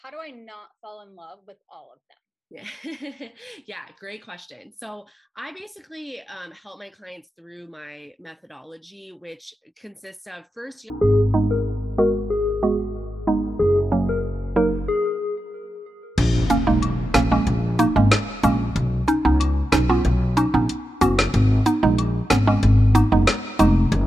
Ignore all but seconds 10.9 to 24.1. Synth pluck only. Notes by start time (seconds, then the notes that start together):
11.34 G#3 B3 D#4
11.98 G#3 B3 F#4
12.63 G#3 B3 F#4
13.27 G#3 B3 D#4
13.92 F#3 A#3 C#4
14.56 F#3 A#3 D#4
16.50 A#3 C#4
16.67 G#3 A#3 D#4
17.14 A#3 C#4
17.31 G#3 A#3 C#4
17.79 A#3 D#4
17.96 G#3 A#3 C#4
18.43 G#3 A#3 C#4
19.08 C#4 D#4
19.25 B3 C#4 D#4
19.72 C#4 D#4
19.89 B3 C#4 F4
20.37 C#4 D#4
20.54 B3 C#4 D#4
21.01 B3 C#4 F#4
21.66 B3 D#4
21.83 G#3 B3 D#4
22.30 B3 C#4
22.47 G#3 B3 C#4
22.95 B3 D#4
23.12 G#3 B3 D#4
23.59 G#3 B3 D#4